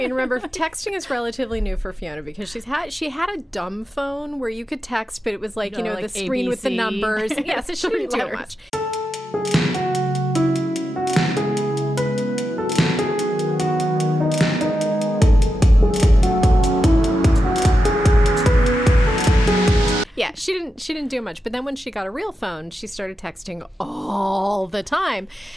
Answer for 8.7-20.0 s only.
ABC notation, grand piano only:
X:1
M:4/4
L:1/8
Q:"Swing 16ths" 1/4=148
K:F#dor
V:1 name="Grand piano"
A3 G z F3 | E3 F z G3 | B3 A z G3 | F3 D z D3 |
A3 G z F3 | E3 F z G3 | B3 A z G3 |]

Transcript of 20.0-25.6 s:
Yeah, she didn't she didn't do much. But then when she got a real phone, she started texting all the time,